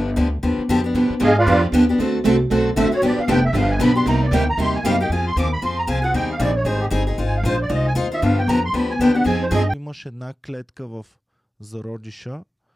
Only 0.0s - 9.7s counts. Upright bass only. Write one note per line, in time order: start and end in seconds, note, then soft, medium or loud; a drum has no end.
0.00 0.16 G1 medium
0.17 0.42 D2 loud
0.43 0.57 D#2 medium
0.58 muted upright bass stroke soft
0.69 0.93 F2 medium
0.94 1.08 G2 medium
1.10 muted upright bass stroke soft
1.21 1.46 G#2 loud
1.47 1.72 F2 medium
1.72 1.98 D#2 medium
1.98 2.24 D2 medium
2.25 2.50 C2 loud
2.51 2.76 B1 medium
2.76 2.90 A1 medium
2.92 muted upright bass stroke soft
3.02 3.16 G1 medium
3.17 muted upright bass stroke soft
3.28 3.52 F1 loud
3.53 3.79 G1 loud
3.79 4.05 B1 loud
4.06 4.31 C2 medium
4.31 4.57 D2 loud
4.57 4.83 D#2 medium
4.83 5.09 F#2 medium
5.09 5.35 F2 medium
5.36 5.61 D#2 loud
5.62 5.87 F2 medium
5.87 6.13 C2 medium
6.14 6.39 D#2 medium
6.39 6.64 A#1 loud
6.65 6.91 G#1 medium
6.91 7.17 G1 medium
7.18 7.43 G#1 medium
7.43 7.69 A#1 loud
7.70 7.95 C2 medium
7.95 8.21 D#2 medium
8.22 8.47 G2 medium
8.47 8.72 F2 loud
8.73 8.98 D2 medium
8.99 9.24 D#2 medium
9.25 9.51 F2 medium
9.51 9.74 G2 loud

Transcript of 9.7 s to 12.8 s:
имаш една клетка в зародиша